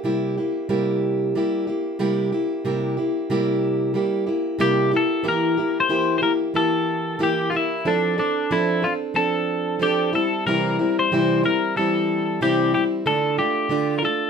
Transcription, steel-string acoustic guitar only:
0.04 0.37 C3 medium
0.04 0.37 G3 medium
0.04 0.37 A#3 medium
0.04 0.37 E4 medium
0.04 0.36 G4 medium
0.37 0.69 A#3 soft
0.37 0.69 E4 soft
0.37 0.69 G4 soft
0.69 1.35 C3 medium
0.69 1.35 G3 medium
0.69 1.35 A#3 medium
0.69 1.37 E4 medium
0.69 1.37 G4 medium
1.35 1.68 G3 medium
1.35 1.68 A#3 medium
1.35 1.67 E4 medium
1.35 1.66 G4 medium
1.67 1.99 A#3 soft
1.67 1.99 E4 soft
1.67 2.00 G4 medium
1.99 2.32 C3 medium
1.99 2.32 G3 medium
1.99 2.33 A#3 loud
1.99 2.33 E4 medium
1.99 2.31 G4 loud
2.32 2.64 A#3 soft
2.32 2.65 E4 medium
2.32 2.65 G4 medium
2.65 2.98 C3 medium
2.65 2.98 G3 medium
2.65 2.98 A#3 medium
2.65 2.97 E4 medium
2.65 2.96 G4 medium
2.97 3.30 A#3 soft
2.97 3.30 E4 soft
2.97 3.30 G4 medium
3.30 3.95 C3 medium
3.30 3.94 G3 medium
3.30 3.95 A#3 medium
3.30 3.95 E4 loud
3.30 3.96 G4 medium
3.94 4.27 G3 medium
3.94 4.27 A#3 medium
3.94 4.26 E4 medium
3.94 4.25 G4 medium
4.27 4.59 A#3 soft
4.27 4.59 E4 medium
4.27 4.60 G4 medium
4.59 4.92 C3 loud
4.59 4.93 G3 medium
4.59 4.92 A#3 loud
4.59 4.92 E4 medium
4.59 4.90 G4 medium
4.91 5.23 A#3 soft
4.91 5.23 E4 medium
4.91 5.24 G4 medium
5.23 5.57 E3 medium
5.23 5.57 A#3 medium
5.23 5.58 E4 loud
5.23 5.56 G4 medium
5.57 5.88 A#3 soft
5.57 5.89 E4 medium
5.57 5.89 G4 soft
5.89 6.23 E3 medium
5.89 6.22 A#3 medium
5.89 6.21 E4 medium
5.89 6.20 G4 medium
6.21 6.54 A#3 soft
6.21 6.54 E4 soft
6.21 6.55 G4 soft
6.54 7.18 E3 medium
6.54 7.19 A#3 medium
6.54 7.19 E4 medium
6.54 7.20 G4 medium
7.19 7.53 E3 medium
7.19 7.53 A#3 medium
7.19 7.52 E4 medium
7.19 7.50 G4 loud
7.51 7.85 A#3 soft
7.51 7.85 E4 soft
7.51 7.85 G4 medium
7.85 8.18 F3 medium
7.85 8.18 C4 medium
7.85 8.17 D4 medium
7.85 8.17 A4 medium
8.18 8.50 C4 soft
8.18 8.51 D4 soft
8.18 8.51 A4 medium
8.51 8.84 F3 medium
8.51 8.84 C4 medium
8.51 8.83 D4 medium
8.51 8.81 A4 medium
8.82 9.14 C4 soft
8.82 9.15 D4 soft
8.82 9.16 A4 medium
9.14 9.78 F3 medium
9.14 9.80 C4 medium
9.14 9.80 D4 medium
9.14 9.81 A4 medium
9.79 10.13 F3 medium
9.79 10.13 C4 medium
9.79 10.14 D4 medium
9.79 10.12 A4 medium
10.13 10.46 G3 soft
10.13 10.47 C4 medium
10.13 10.46 E4 medium
10.46 10.79 C3 medium
10.46 10.79 E3 medium
10.46 10.79 G3 medium
10.46 10.79 C4 loud
10.46 10.78 E4 medium
10.79 11.11 G3 soft
10.79 11.12 C4 medium
10.79 11.12 E4 medium
11.12 11.44 C3 medium
11.12 11.44 E3 medium
11.12 11.44 G3 medium
11.12 11.43 C4 medium
11.12 11.42 E4 medium
11.43 11.76 G3 soft
11.43 11.77 C4 medium
11.43 11.76 E4 medium
11.77 12.40 E3 medium
11.77 12.41 G3 medium
11.77 12.41 C4 medium
11.77 12.41 E4 medium
12.41 12.74 C3 medium
12.41 12.74 E3 medium
12.41 12.74 G3 medium
12.41 12.74 C4 medium
12.41 12.73 E4 medium
12.74 13.06 G3 soft
12.74 13.07 C4 medium
12.74 13.07 E4 medium
13.06 13.39 D3 medium
13.06 13.39 A3 medium
13.06 13.38 D4 medium
13.06 13.37 F4 medium
13.38 13.69 A3 soft
13.38 13.70 D4 medium
13.38 13.71 F4 medium
13.69 14.03 D3 medium
13.69 14.04 A3 medium
13.69 14.03 D4 medium
13.69 14.01 F4 loud
14.02 14.30 A3 soft
14.02 14.30 D4 soft
14.02 14.30 F4 medium

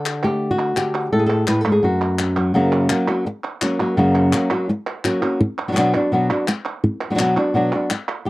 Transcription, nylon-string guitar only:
0.00 0.75 D3 medium
0.00 0.24 A4 medium
0.24 2.55 A3 medium
0.24 0.51 G4 medium
0.51 1.12 F#4 medium
0.76 1.10 D3 medium
0.76 1.13 G4 medium
1.13 1.47 A2 medium
1.13 1.25 A4 medium
1.19 1.62 G#4 medium
1.26 1.48 A4 medium
1.48 1.65 A2 medium
1.48 1.61 B4 medium
1.61 1.84 A4 medium
1.65 1.82 G#2 medium
1.72 1.84 G#4 medium
1.83 2.53 F#2 medium
1.83 2.55 F#4 medium
2.20 2.55 C#4 soft
2.37 2.53 F#3 medium
2.54 2.89 F#2 medium
2.54 2.90 C#3 medium
2.54 2.88 F#3 medium
2.54 2.89 A#3 medium
2.54 2.90 C#4 medium
2.54 2.90 F#4 medium
2.89 3.07 F#3 medium
2.89 3.08 A#3 medium
2.89 3.07 C#4 medium
2.89 3.06 F#4 medium
3.08 3.25 F#3 soft
3.08 3.25 A#3 soft
3.08 3.26 C#4 medium
3.08 3.25 F#4 medium
3.26 muted nylon-string guitar stroke medium
3.62 3.80 F#3 soft
3.62 3.80 A#3 medium
3.62 3.80 C#4 medium
3.62 3.78 F#4 medium
3.80 3.97 F#3 soft
3.80 3.97 A#3 medium
3.80 3.97 C#4 medium
3.80 3.97 F#4 medium
3.97 4.32 F#2 medium
3.97 4.33 C#3 medium
3.97 4.32 F#3 medium
3.97 4.33 A#3 medium
3.97 4.33 C#4 medium
3.97 4.33 F#4 medium
4.33 4.50 F#3 medium
4.33 4.51 A#3 medium
4.33 4.51 C#4 medium
4.33 4.50 F#4 medium
4.51 4.69 F#3 soft
4.51 4.69 A#3 medium
4.51 4.69 C#4 medium
4.51 4.68 F#4 medium
4.69 muted nylon-string guitar stroke medium
5.05 5.23 F#3 medium
5.05 5.22 A#3 medium
5.05 5.22 C#4 medium
5.05 5.21 F#4 medium
5.22 5.41 F#3 soft
5.22 5.40 A#3 soft
5.22 5.40 C#4 medium
5.22 5.40 F#4 medium
5.41 muted nylon-string guitar stroke medium
5.68 5.71 F#3 medium
5.68 5.72 B3 medium
5.68 5.72 D4 medium
5.68 5.73 F#4 medium
5.72 5.76 F#3 medium
5.72 5.76 B3 medium
5.72 5.77 D4 medium
5.72 5.77 F#4 medium
5.77 5.94 B2 medium
5.77 5.94 F#3 medium
5.77 5.94 B3 medium
5.77 5.94 D4 medium
5.77 5.94 F#4 loud
5.95 6.12 B3 medium
5.95 6.12 D4 medium
5.95 6.12 F#4 medium
6.12 6.29 B2 medium
6.12 6.29 F#3 medium
6.12 6.30 B3 medium
6.12 6.30 D4 medium
6.12 6.29 F#4 medium
6.30 6.47 B3 soft
6.30 6.47 D4 medium
6.30 6.47 F#4 soft
6.48 muted nylon-string guitar stroke medium
6.84 muted nylon-string guitar stroke medium
7.10 7.14 F#3 soft
7.10 7.14 B3 medium
7.10 7.15 D4 medium
7.10 7.15 F#4 medium
7.15 7.18 F#3 medium
7.15 7.19 B3 medium
7.15 7.19 D4 medium
7.15 7.19 F#4 medium
7.19 7.36 B2 medium
7.19 7.36 F#3 medium
7.19 7.37 B3 medium
7.19 7.37 D4 medium
7.19 7.36 F#4 loud
7.37 7.54 B3 soft
7.37 7.55 D4 medium
7.37 7.54 F#4 medium
7.54 7.71 B2 medium
7.54 7.72 F#3 medium
7.54 7.72 B3 medium
7.54 7.72 D4 medium
7.54 7.71 F#4 medium
7.73 7.90 B3 soft
7.73 7.90 D4 soft
7.73 7.90 F#4 medium
7.90 muted nylon-string guitar stroke medium
8.25 8.30 F#2 medium
8.25 8.30 G4 medium

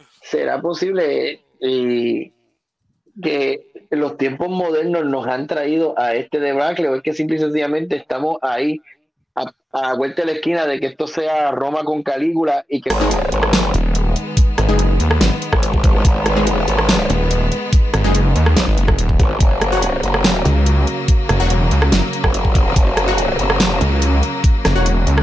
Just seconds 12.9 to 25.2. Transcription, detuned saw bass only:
13.74 14.14 D#1 loud
14.58 14.67 G#1 medium
14.69 14.98 F#1 medium
15.00 15.19 D#2 medium
15.21 15.30 G#1 loud
17.10 17.50 D#1 loud
17.94 18.03 G#1 medium
18.04 18.34 F#1 loud
18.36 18.55 D#2 medium
18.67 18.76 G#1 loud
18.78 18.97 F#1 medium
18.99 19.18 D#1 medium
20.45 20.86 C#2 loud
21.29 21.38 F#1 loud
21.40 21.70 E1 loud
21.71 21.91 C#2 medium
21.92 22.01 F#1 loud
23.81 24.21 C#2 loud
24.65 24.74 F#1 loud
24.76 25.05 E1 loud
25.07 25.23 C#2 medium

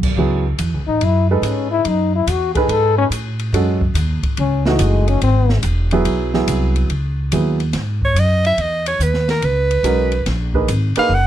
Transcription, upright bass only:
0.00 0.16 B1 medium
0.16 0.58 C#2 medium
0.59 0.74 E2 medium
0.74 0.87 C#2 medium
0.88 1.01 A1 medium
1.01 1.41 F#2 medium
1.42 1.83 G#2 medium
1.84 2.26 F#2 medium
2.27 2.67 E2 medium
2.68 3.09 G#2 medium
3.10 3.51 A2 medium
3.52 3.93 F#2 loud
3.94 4.21 D#2 medium
4.23 muted upright bass stroke soft
4.38 4.79 C#2 medium
4.79 5.20 F#1 loud
5.22 5.62 G#1 loud
5.63 6.04 E1 medium
6.05 6.46 B1 medium
6.48 6.88 C2 loud
6.89 7.30 C#2 medium
7.32 7.73 D#2 medium
7.73 8.14 G#2 medium
8.14 8.56 F#2 medium
8.57 8.98 E2 medium
8.99 9.40 D#2 medium
9.41 9.82 C#2 medium
9.83 10.24 B1 medium
10.26 10.67 A#1 medium
10.68 10.94 G#1 medium
10.97 muted upright bass stroke soft
11.09 11.26 F#1 medium

